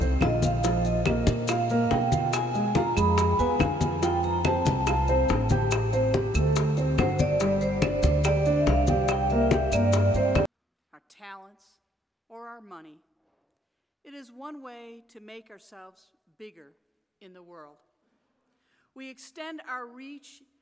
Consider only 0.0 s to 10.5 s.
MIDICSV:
0, 0, Header, 1, 5, 480
1, 0, Start_track
1, 0, Tempo, 422535
1, 726, Time_signature, 4, 2, 24, 8
1, 11877, End_track
2, 0, Start_track
2, 0, Title_t, "Vibraphone"
2, 0, Program_c, 0, 11
2, 266, Note_on_c, 0, 75, 77
2, 480, Note_off_c, 0, 75, 0
2, 508, Note_on_c, 0, 77, 79
2, 978, Note_on_c, 0, 75, 76
2, 991, Note_off_c, 0, 77, 0
2, 1419, Note_off_c, 0, 75, 0
2, 1689, Note_on_c, 0, 77, 83
2, 2072, Note_off_c, 0, 77, 0
2, 2086, Note_on_c, 0, 77, 63
2, 2166, Note_off_c, 0, 77, 0
2, 2172, Note_on_c, 0, 79, 81
2, 2617, Note_off_c, 0, 79, 0
2, 2654, Note_on_c, 0, 80, 100
2, 3135, Note_on_c, 0, 82, 87
2, 3145, Note_off_c, 0, 80, 0
2, 3241, Note_off_c, 0, 82, 0
2, 3380, Note_on_c, 0, 83, 102
2, 3854, Note_on_c, 0, 80, 89
2, 3869, Note_off_c, 0, 83, 0
2, 4526, Note_off_c, 0, 80, 0
2, 4585, Note_on_c, 0, 79, 91
2, 4689, Note_off_c, 0, 79, 0
2, 4819, Note_on_c, 0, 82, 87
2, 4925, Note_off_c, 0, 82, 0
2, 5057, Note_on_c, 0, 81, 80
2, 6448, Note_off_c, 0, 81, 0
2, 7942, Note_on_c, 0, 72, 82
2, 8177, Note_on_c, 0, 74, 77
2, 8183, Note_off_c, 0, 72, 0
2, 8620, Note_off_c, 0, 74, 0
2, 8651, Note_on_c, 0, 72, 81
2, 9324, Note_off_c, 0, 72, 0
2, 9368, Note_on_c, 0, 74, 90
2, 9741, Note_off_c, 0, 74, 0
2, 9772, Note_on_c, 0, 76, 68
2, 9845, Note_on_c, 0, 77, 93
2, 9850, Note_off_c, 0, 76, 0
2, 10292, Note_off_c, 0, 77, 0
2, 10340, Note_on_c, 0, 79, 105
2, 10445, Note_off_c, 0, 79, 0
2, 10571, Note_on_c, 0, 76, 95
2, 11049, Note_on_c, 0, 74, 90
2, 11062, Note_off_c, 0, 76, 0
2, 11877, Note_off_c, 0, 74, 0
2, 11877, End_track
3, 0, Start_track
3, 0, Title_t, "Grand piano"
3, 0, Program_c, 1, 0
3, 7, Note_on_c, 1, 60, 65
3, 8, Note_on_c, 1, 72, 72
3, 204, Note_off_c, 1, 60, 0
3, 204, Note_off_c, 1, 72, 0
3, 243, Note_on_c, 1, 65, 61
3, 247, Note_on_c, 1, 77, 61
3, 638, Note_off_c, 1, 65, 0
3, 640, Note_off_c, 1, 77, 0
3, 725, Note_on_c, 1, 53, 71
3, 730, Note_on_c, 1, 65, 75
3, 1119, Note_off_c, 1, 53, 0
3, 1122, Note_off_c, 1, 65, 0
3, 1204, Note_on_c, 1, 58, 58
3, 1205, Note_on_c, 1, 70, 65
3, 1599, Note_off_c, 1, 58, 0
3, 1599, Note_off_c, 1, 70, 0
3, 1692, Note_on_c, 1, 65, 62
3, 1693, Note_on_c, 1, 77, 68
3, 1887, Note_off_c, 1, 65, 0
3, 1887, Note_off_c, 1, 77, 0
3, 1938, Note_on_c, 1, 58, 76
3, 1940, Note_on_c, 1, 70, 75
3, 2327, Note_off_c, 1, 58, 0
3, 2328, Note_off_c, 1, 70, 0
3, 2413, Note_on_c, 1, 65, 67
3, 2417, Note_on_c, 1, 77, 68
3, 2804, Note_off_c, 1, 65, 0
3, 2806, Note_off_c, 1, 77, 0
3, 2896, Note_on_c, 1, 56, 73
3, 2901, Note_on_c, 1, 68, 67
3, 3089, Note_off_c, 1, 56, 0
3, 3092, Note_off_c, 1, 68, 0
3, 3127, Note_on_c, 1, 65, 65
3, 3135, Note_on_c, 1, 77, 64
3, 3324, Note_off_c, 1, 65, 0
3, 3329, Note_off_c, 1, 77, 0
3, 3363, Note_on_c, 1, 56, 68
3, 3372, Note_on_c, 1, 68, 73
3, 3759, Note_off_c, 1, 56, 0
3, 3764, Note_off_c, 1, 68, 0
3, 3855, Note_on_c, 1, 59, 72
3, 3857, Note_on_c, 1, 71, 76
3, 4049, Note_off_c, 1, 59, 0
3, 4050, Note_off_c, 1, 71, 0
3, 4099, Note_on_c, 1, 65, 61
3, 4104, Note_on_c, 1, 77, 60
3, 4489, Note_off_c, 1, 65, 0
3, 4491, Note_off_c, 1, 77, 0
3, 4566, Note_on_c, 1, 65, 75
3, 4570, Note_on_c, 1, 53, 70
3, 4961, Note_off_c, 1, 65, 0
3, 4964, Note_off_c, 1, 53, 0
3, 5059, Note_on_c, 1, 60, 61
3, 5060, Note_on_c, 1, 72, 61
3, 5449, Note_off_c, 1, 60, 0
3, 5449, Note_off_c, 1, 72, 0
3, 5543, Note_on_c, 1, 65, 66
3, 5548, Note_on_c, 1, 77, 66
3, 5734, Note_off_c, 1, 65, 0
3, 5737, Note_off_c, 1, 77, 0
3, 5782, Note_on_c, 1, 60, 76
3, 5785, Note_on_c, 1, 72, 75
3, 6171, Note_off_c, 1, 60, 0
3, 6173, Note_off_c, 1, 72, 0
3, 6264, Note_on_c, 1, 67, 64
3, 6266, Note_on_c, 1, 79, 71
3, 6652, Note_off_c, 1, 67, 0
3, 6653, Note_off_c, 1, 79, 0
3, 6736, Note_on_c, 1, 60, 69
3, 6744, Note_on_c, 1, 72, 71
3, 6931, Note_off_c, 1, 60, 0
3, 6935, Note_off_c, 1, 72, 0
3, 6972, Note_on_c, 1, 67, 68
3, 6978, Note_on_c, 1, 79, 63
3, 7168, Note_off_c, 1, 67, 0
3, 7171, Note_off_c, 1, 79, 0
3, 7218, Note_on_c, 1, 57, 68
3, 7220, Note_on_c, 1, 69, 69
3, 7608, Note_off_c, 1, 57, 0
3, 7610, Note_off_c, 1, 69, 0
3, 7697, Note_on_c, 1, 60, 70
3, 7701, Note_on_c, 1, 72, 67
3, 7891, Note_off_c, 1, 60, 0
3, 7893, Note_off_c, 1, 72, 0
3, 7939, Note_on_c, 1, 66, 62
3, 7947, Note_on_c, 1, 78, 61
3, 8329, Note_off_c, 1, 66, 0
3, 8333, Note_off_c, 1, 78, 0
3, 8411, Note_on_c, 1, 55, 79
3, 8417, Note_on_c, 1, 67, 70
3, 8804, Note_off_c, 1, 55, 0
3, 8807, Note_off_c, 1, 67, 0
3, 8890, Note_on_c, 1, 62, 64
3, 8897, Note_on_c, 1, 74, 70
3, 9283, Note_off_c, 1, 62, 0
3, 9287, Note_off_c, 1, 74, 0
3, 9370, Note_on_c, 1, 67, 65
3, 9377, Note_on_c, 1, 79, 68
3, 9566, Note_off_c, 1, 67, 0
3, 9570, Note_off_c, 1, 79, 0
3, 9613, Note_on_c, 1, 62, 80
3, 9617, Note_on_c, 1, 74, 68
3, 10004, Note_off_c, 1, 62, 0
3, 10007, Note_off_c, 1, 74, 0
3, 10100, Note_on_c, 1, 67, 64
3, 10107, Note_on_c, 1, 79, 62
3, 10488, Note_off_c, 1, 67, 0
3, 10492, Note_off_c, 1, 79, 0
3, 10587, Note_on_c, 1, 58, 71
3, 10588, Note_on_c, 1, 70, 69
3, 10775, Note_off_c, 1, 58, 0
3, 10776, Note_off_c, 1, 70, 0
3, 10826, Note_on_c, 1, 67, 68
3, 10828, Note_on_c, 1, 79, 68
3, 11014, Note_off_c, 1, 67, 0
3, 11016, Note_off_c, 1, 79, 0
3, 11066, Note_on_c, 1, 58, 73
3, 11072, Note_on_c, 1, 70, 77
3, 11451, Note_off_c, 1, 58, 0
3, 11454, Note_off_c, 1, 70, 0
3, 11535, Note_on_c, 1, 60, 69
3, 11541, Note_on_c, 1, 72, 75
3, 11728, Note_off_c, 1, 60, 0
3, 11730, Note_off_c, 1, 72, 0
3, 11784, Note_on_c, 1, 67, 62
3, 11786, Note_on_c, 1, 79, 61
3, 11877, Note_off_c, 1, 67, 0
3, 11877, Note_off_c, 1, 79, 0
3, 11877, End_track
4, 0, Start_track
4, 0, Title_t, "Upright bass"
4, 0, Program_c, 2, 32
4, 0, Note_on_c, 2, 36, 68
4, 224, Note_off_c, 2, 36, 0
4, 236, Note_on_c, 2, 34, 81
4, 1372, Note_off_c, 2, 34, 0
4, 1439, Note_on_c, 2, 46, 76
4, 2118, Note_off_c, 2, 46, 0
4, 2162, Note_on_c, 2, 47, 79
4, 3296, Note_off_c, 2, 47, 0
4, 3369, Note_on_c, 2, 41, 80
4, 3815, Note_off_c, 2, 41, 0
4, 3848, Note_on_c, 2, 40, 71
4, 4071, Note_off_c, 2, 40, 0
4, 4087, Note_on_c, 2, 41, 76
4, 5219, Note_off_c, 2, 41, 0
4, 5283, Note_on_c, 2, 36, 80
4, 5961, Note_off_c, 2, 36, 0
4, 6013, Note_on_c, 2, 33, 82
4, 7142, Note_off_c, 2, 33, 0
4, 7204, Note_on_c, 2, 38, 85
4, 7881, Note_off_c, 2, 38, 0
4, 7929, Note_on_c, 2, 31, 82
4, 9059, Note_off_c, 2, 31, 0
4, 9117, Note_on_c, 2, 38, 86
4, 9797, Note_off_c, 2, 38, 0
4, 9839, Note_on_c, 2, 36, 89
4, 10972, Note_off_c, 2, 36, 0
4, 11035, Note_on_c, 2, 43, 89
4, 11485, Note_off_c, 2, 43, 0
4, 11517, Note_on_c, 2, 43, 69
4, 11743, Note_off_c, 2, 43, 0
4, 11755, Note_on_c, 2, 41, 86
4, 11877, Note_off_c, 2, 41, 0
4, 11877, End_track
5, 0, Start_track
5, 0, Title_t, "Drums"
5, 0, Note_on_c, 9, 63, 33
5, 12, Note_on_c, 9, 70, 30
5, 111, Note_off_c, 9, 63, 0
5, 125, Note_off_c, 9, 70, 0
5, 235, Note_on_c, 9, 63, 69
5, 241, Note_on_c, 9, 75, 58
5, 248, Note_on_c, 9, 70, 25
5, 251, Note_on_c, 9, 60, 64
5, 251, Note_on_c, 9, 61, 74
5, 348, Note_off_c, 9, 63, 0
5, 355, Note_off_c, 9, 75, 0
5, 361, Note_off_c, 9, 70, 0
5, 364, Note_off_c, 9, 60, 0
5, 364, Note_off_c, 9, 61, 0
5, 480, Note_on_c, 9, 63, 83
5, 483, Note_on_c, 9, 70, 65
5, 496, Note_on_c, 9, 60, 33
5, 594, Note_off_c, 9, 63, 0
5, 597, Note_off_c, 9, 70, 0
5, 609, Note_off_c, 9, 60, 0
5, 715, Note_on_c, 9, 63, 34
5, 724, Note_on_c, 9, 70, 86
5, 734, Note_on_c, 9, 60, 64
5, 829, Note_off_c, 9, 63, 0
5, 838, Note_off_c, 9, 70, 0
5, 847, Note_off_c, 9, 60, 0
5, 961, Note_on_c, 9, 63, 33
5, 962, Note_on_c, 9, 70, 30
5, 1074, Note_off_c, 9, 63, 0
5, 1075, Note_off_c, 9, 70, 0
5, 1198, Note_on_c, 9, 63, 94
5, 1202, Note_on_c, 9, 70, 27
5, 1211, Note_on_c, 9, 60, 54
5, 1212, Note_on_c, 9, 75, 59
5, 1312, Note_off_c, 9, 63, 0
5, 1315, Note_off_c, 9, 70, 0
5, 1325, Note_off_c, 9, 60, 0
5, 1326, Note_off_c, 9, 75, 0
5, 1440, Note_on_c, 9, 63, 91
5, 1444, Note_on_c, 9, 70, 72
5, 1554, Note_off_c, 9, 63, 0
5, 1557, Note_off_c, 9, 70, 0
5, 1677, Note_on_c, 9, 63, 30
5, 1678, Note_on_c, 9, 70, 73
5, 1690, Note_on_c, 9, 60, 67
5, 1690, Note_on_c, 9, 75, 67
5, 1791, Note_off_c, 9, 63, 0
5, 1791, Note_off_c, 9, 70, 0
5, 1804, Note_off_c, 9, 60, 0
5, 1804, Note_off_c, 9, 75, 0
5, 1924, Note_on_c, 9, 63, 33
5, 1924, Note_on_c, 9, 70, 29
5, 2038, Note_off_c, 9, 63, 0
5, 2038, Note_off_c, 9, 70, 0
5, 2166, Note_on_c, 9, 70, 26
5, 2168, Note_on_c, 9, 60, 62
5, 2168, Note_on_c, 9, 61, 69
5, 2171, Note_on_c, 9, 63, 29
5, 2280, Note_off_c, 9, 70, 0
5, 2282, Note_off_c, 9, 60, 0
5, 2282, Note_off_c, 9, 61, 0
5, 2284, Note_off_c, 9, 63, 0
5, 2407, Note_on_c, 9, 63, 76
5, 2409, Note_on_c, 9, 70, 68
5, 2520, Note_off_c, 9, 63, 0
5, 2522, Note_off_c, 9, 70, 0
5, 2647, Note_on_c, 9, 70, 86
5, 2649, Note_on_c, 9, 63, 32
5, 2651, Note_on_c, 9, 60, 68
5, 2654, Note_on_c, 9, 75, 60
5, 2760, Note_off_c, 9, 70, 0
5, 2762, Note_off_c, 9, 63, 0
5, 2765, Note_off_c, 9, 60, 0
5, 2768, Note_off_c, 9, 75, 0
5, 2885, Note_on_c, 9, 60, 32
5, 2890, Note_on_c, 9, 63, 34
5, 2892, Note_on_c, 9, 70, 26
5, 2999, Note_off_c, 9, 60, 0
5, 3004, Note_off_c, 9, 63, 0
5, 3006, Note_off_c, 9, 70, 0
5, 3124, Note_on_c, 9, 63, 92
5, 3130, Note_on_c, 9, 60, 60
5, 3133, Note_on_c, 9, 70, 27
5, 3238, Note_off_c, 9, 63, 0
5, 3244, Note_off_c, 9, 60, 0
5, 3246, Note_off_c, 9, 70, 0
5, 3369, Note_on_c, 9, 75, 59
5, 3374, Note_on_c, 9, 63, 33
5, 3374, Note_on_c, 9, 70, 70
5, 3376, Note_on_c, 9, 60, 31
5, 3483, Note_off_c, 9, 75, 0
5, 3487, Note_off_c, 9, 63, 0
5, 3487, Note_off_c, 9, 70, 0
5, 3490, Note_off_c, 9, 60, 0
5, 3609, Note_on_c, 9, 60, 72
5, 3610, Note_on_c, 9, 70, 71
5, 3613, Note_on_c, 9, 63, 32
5, 3723, Note_off_c, 9, 60, 0
5, 3723, Note_off_c, 9, 70, 0
5, 3727, Note_off_c, 9, 63, 0
5, 3848, Note_on_c, 9, 63, 34
5, 3854, Note_on_c, 9, 70, 30
5, 3962, Note_off_c, 9, 63, 0
5, 3968, Note_off_c, 9, 70, 0
5, 4083, Note_on_c, 9, 63, 67
5, 4091, Note_on_c, 9, 60, 65
5, 4091, Note_on_c, 9, 61, 78
5, 4095, Note_on_c, 9, 70, 27
5, 4095, Note_on_c, 9, 75, 62
5, 4196, Note_off_c, 9, 63, 0
5, 4204, Note_off_c, 9, 60, 0
5, 4204, Note_off_c, 9, 61, 0
5, 4209, Note_off_c, 9, 70, 0
5, 4209, Note_off_c, 9, 75, 0
5, 4325, Note_on_c, 9, 63, 81
5, 4327, Note_on_c, 9, 70, 62
5, 4333, Note_on_c, 9, 60, 34
5, 4438, Note_off_c, 9, 63, 0
5, 4441, Note_off_c, 9, 70, 0
5, 4446, Note_off_c, 9, 60, 0
5, 4570, Note_on_c, 9, 63, 33
5, 4573, Note_on_c, 9, 70, 84
5, 4575, Note_on_c, 9, 60, 63
5, 4684, Note_off_c, 9, 63, 0
5, 4686, Note_off_c, 9, 70, 0
5, 4688, Note_off_c, 9, 60, 0
5, 4808, Note_on_c, 9, 70, 27
5, 4814, Note_on_c, 9, 63, 34
5, 4921, Note_off_c, 9, 70, 0
5, 4927, Note_off_c, 9, 63, 0
5, 5046, Note_on_c, 9, 70, 31
5, 5051, Note_on_c, 9, 63, 89
5, 5053, Note_on_c, 9, 75, 58
5, 5055, Note_on_c, 9, 60, 61
5, 5160, Note_off_c, 9, 70, 0
5, 5165, Note_off_c, 9, 63, 0
5, 5166, Note_off_c, 9, 75, 0
5, 5168, Note_off_c, 9, 60, 0
5, 5289, Note_on_c, 9, 70, 74
5, 5299, Note_on_c, 9, 63, 94
5, 5403, Note_off_c, 9, 70, 0
5, 5413, Note_off_c, 9, 63, 0
5, 5530, Note_on_c, 9, 70, 77
5, 5532, Note_on_c, 9, 60, 69
5, 5540, Note_on_c, 9, 75, 63
5, 5542, Note_on_c, 9, 63, 31
5, 5644, Note_off_c, 9, 70, 0
5, 5646, Note_off_c, 9, 60, 0
5, 5653, Note_off_c, 9, 75, 0
5, 5655, Note_off_c, 9, 63, 0
5, 5767, Note_on_c, 9, 70, 30
5, 5777, Note_on_c, 9, 63, 33
5, 5881, Note_off_c, 9, 70, 0
5, 5891, Note_off_c, 9, 63, 0
5, 6003, Note_on_c, 9, 70, 28
5, 6015, Note_on_c, 9, 63, 32
5, 6021, Note_on_c, 9, 60, 67
5, 6021, Note_on_c, 9, 61, 78
5, 6116, Note_off_c, 9, 70, 0
5, 6128, Note_off_c, 9, 63, 0
5, 6134, Note_off_c, 9, 60, 0
5, 6134, Note_off_c, 9, 61, 0
5, 6240, Note_on_c, 9, 70, 61
5, 6255, Note_on_c, 9, 63, 85
5, 6354, Note_off_c, 9, 70, 0
5, 6368, Note_off_c, 9, 63, 0
5, 6487, Note_on_c, 9, 70, 81
5, 6496, Note_on_c, 9, 63, 32
5, 6500, Note_on_c, 9, 60, 65
5, 6500, Note_on_c, 9, 75, 63
5, 6600, Note_off_c, 9, 70, 0
5, 6609, Note_off_c, 9, 63, 0
5, 6613, Note_off_c, 9, 75, 0
5, 6614, Note_off_c, 9, 60, 0
5, 6735, Note_on_c, 9, 70, 31
5, 6736, Note_on_c, 9, 63, 35
5, 6743, Note_on_c, 9, 60, 33
5, 6848, Note_off_c, 9, 70, 0
5, 6850, Note_off_c, 9, 63, 0
5, 6856, Note_off_c, 9, 60, 0
5, 6973, Note_on_c, 9, 70, 29
5, 6976, Note_on_c, 9, 63, 83
5, 6981, Note_on_c, 9, 60, 56
5, 7087, Note_off_c, 9, 70, 0
5, 7089, Note_off_c, 9, 63, 0
5, 7094, Note_off_c, 9, 60, 0
5, 7208, Note_on_c, 9, 70, 71
5, 7214, Note_on_c, 9, 75, 64
5, 7218, Note_on_c, 9, 63, 31
5, 7222, Note_on_c, 9, 60, 33
5, 7321, Note_off_c, 9, 70, 0
5, 7328, Note_off_c, 9, 75, 0
5, 7332, Note_off_c, 9, 63, 0
5, 7336, Note_off_c, 9, 60, 0
5, 7450, Note_on_c, 9, 70, 82
5, 7453, Note_on_c, 9, 63, 31
5, 7459, Note_on_c, 9, 60, 71
5, 7564, Note_off_c, 9, 70, 0
5, 7567, Note_off_c, 9, 63, 0
5, 7573, Note_off_c, 9, 60, 0
5, 7689, Note_on_c, 9, 70, 29
5, 7693, Note_on_c, 9, 63, 33
5, 7803, Note_off_c, 9, 70, 0
5, 7807, Note_off_c, 9, 63, 0
5, 7927, Note_on_c, 9, 70, 27
5, 7932, Note_on_c, 9, 63, 73
5, 7933, Note_on_c, 9, 75, 60
5, 7937, Note_on_c, 9, 60, 61
5, 7937, Note_on_c, 9, 61, 77
5, 8041, Note_off_c, 9, 70, 0
5, 8045, Note_off_c, 9, 63, 0
5, 8047, Note_off_c, 9, 75, 0
5, 8050, Note_off_c, 9, 60, 0
5, 8050, Note_off_c, 9, 61, 0
5, 8166, Note_on_c, 9, 70, 66
5, 8172, Note_on_c, 9, 63, 83
5, 8177, Note_on_c, 9, 60, 33
5, 8280, Note_off_c, 9, 70, 0
5, 8286, Note_off_c, 9, 63, 0
5, 8291, Note_off_c, 9, 60, 0
5, 8405, Note_on_c, 9, 70, 82
5, 8416, Note_on_c, 9, 60, 62
5, 8518, Note_off_c, 9, 70, 0
5, 8529, Note_off_c, 9, 60, 0
5, 8645, Note_on_c, 9, 70, 26
5, 8652, Note_on_c, 9, 63, 35
5, 8758, Note_off_c, 9, 70, 0
5, 8766, Note_off_c, 9, 63, 0
5, 8883, Note_on_c, 9, 63, 97
5, 8885, Note_on_c, 9, 70, 30
5, 8892, Note_on_c, 9, 60, 56
5, 8895, Note_on_c, 9, 75, 60
5, 8997, Note_off_c, 9, 63, 0
5, 8998, Note_off_c, 9, 70, 0
5, 9006, Note_off_c, 9, 60, 0
5, 9008, Note_off_c, 9, 75, 0
5, 9118, Note_on_c, 9, 70, 65
5, 9129, Note_on_c, 9, 63, 90
5, 9231, Note_off_c, 9, 70, 0
5, 9242, Note_off_c, 9, 63, 0
5, 9360, Note_on_c, 9, 70, 78
5, 9369, Note_on_c, 9, 60, 74
5, 9369, Note_on_c, 9, 75, 62
5, 9370, Note_on_c, 9, 63, 28
5, 9473, Note_off_c, 9, 70, 0
5, 9483, Note_off_c, 9, 60, 0
5, 9483, Note_off_c, 9, 63, 0
5, 9483, Note_off_c, 9, 75, 0
5, 9603, Note_on_c, 9, 70, 27
5, 9609, Note_on_c, 9, 63, 34
5, 9717, Note_off_c, 9, 70, 0
5, 9723, Note_off_c, 9, 63, 0
5, 9844, Note_on_c, 9, 70, 28
5, 9849, Note_on_c, 9, 60, 67
5, 9849, Note_on_c, 9, 61, 80
5, 9855, Note_on_c, 9, 63, 29
5, 9958, Note_off_c, 9, 70, 0
5, 9962, Note_off_c, 9, 60, 0
5, 9962, Note_off_c, 9, 61, 0
5, 9969, Note_off_c, 9, 63, 0
5, 10076, Note_on_c, 9, 70, 67
5, 10085, Note_on_c, 9, 63, 86
5, 10189, Note_off_c, 9, 70, 0
5, 10199, Note_off_c, 9, 63, 0
5, 10318, Note_on_c, 9, 70, 75
5, 10322, Note_on_c, 9, 60, 70
5, 10326, Note_on_c, 9, 63, 33
5, 10328, Note_on_c, 9, 75, 59
5, 10432, Note_off_c, 9, 70, 0
5, 10436, Note_off_c, 9, 60, 0
5, 10440, Note_off_c, 9, 63, 0
5, 10442, Note_off_c, 9, 75, 0
5, 10561, Note_on_c, 9, 70, 27
5, 10563, Note_on_c, 9, 60, 31
5, 10564, Note_on_c, 9, 63, 34
5, 10675, Note_off_c, 9, 70, 0
5, 10677, Note_off_c, 9, 60, 0
5, 10677, Note_off_c, 9, 63, 0
5, 10804, Note_on_c, 9, 60, 59
5, 10805, Note_on_c, 9, 63, 95
5, 10807, Note_on_c, 9, 70, 32
5, 10917, Note_off_c, 9, 60, 0
5, 10919, Note_off_c, 9, 63, 0
5, 10920, Note_off_c, 9, 70, 0
5, 11042, Note_on_c, 9, 70, 70
5, 11044, Note_on_c, 9, 63, 31
5, 11045, Note_on_c, 9, 60, 32
5, 11055, Note_on_c, 9, 75, 64
5, 11156, Note_off_c, 9, 70, 0
5, 11158, Note_off_c, 9, 63, 0
5, 11159, Note_off_c, 9, 60, 0
5, 11168, Note_off_c, 9, 75, 0
5, 11275, Note_on_c, 9, 70, 80
5, 11282, Note_on_c, 9, 63, 31
5, 11285, Note_on_c, 9, 60, 74
5, 11389, Note_off_c, 9, 70, 0
5, 11396, Note_off_c, 9, 63, 0
5, 11398, Note_off_c, 9, 60, 0
5, 11521, Note_on_c, 9, 70, 29
5, 11524, Note_on_c, 9, 63, 33
5, 11634, Note_off_c, 9, 70, 0
5, 11637, Note_off_c, 9, 63, 0
5, 11760, Note_on_c, 9, 70, 28
5, 11762, Note_on_c, 9, 60, 63
5, 11762, Note_on_c, 9, 61, 82
5, 11764, Note_on_c, 9, 63, 65
5, 11769, Note_on_c, 9, 75, 60
5, 11874, Note_off_c, 9, 70, 0
5, 11875, Note_off_c, 9, 60, 0
5, 11875, Note_off_c, 9, 61, 0
5, 11877, Note_off_c, 9, 63, 0
5, 11877, Note_off_c, 9, 75, 0
5, 11877, End_track
0, 0, End_of_file